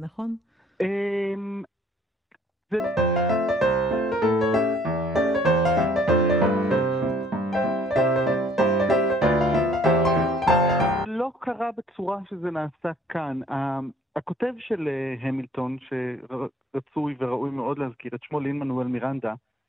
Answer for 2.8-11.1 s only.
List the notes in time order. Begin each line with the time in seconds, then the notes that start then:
2.84 D5
2.97 F2 C5
3.16 F5
3.29 A3 C4 F4 E5
3.49 D5
3.61 C2 C5
3.91 A3 C4 F4
4.12 A#4
4.22 A2 A4
4.41 C#5
4.53 A3 C#4 G4 E5
4.85 E2
5.15 A3 C#4 G4 D5
5.35 C#5
5.45 E2 C5
5.65 F5
5.77 G3 C4 G4 E5
5.96 D5
6.08 F2 A3 D4 F4 C5
6.30 D5
6.41 G2 A3 D4 F4 B4
6.70 C3 C5
7.02 G3 C4 E4
7.32 G2
7.53 C5 E5 G5
7.64 G3 C4 E4
7.91 D5
7.96 C3 E4 G4 C5 E5
8.16 C5
8.26 G3 C4 E4 D5
8.58 G2 E4 G4 C5
8.80 D5
8.89 G3 C4 E4 G4 C5 E5
9.10 C5
9.21 D2 F4 B4 D5
9.41 F5
9.53 F3 B3 F4 E5
9.73 F5
9.84 E2 G4 C5 E5
10.05 E5 G5 C6
10.16 E3 C4 G4
10.42 G5
10.47 F1 F2 C5 F5 A5
10.69 F5
10.80 C1 C2 G5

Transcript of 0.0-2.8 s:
נכון? זה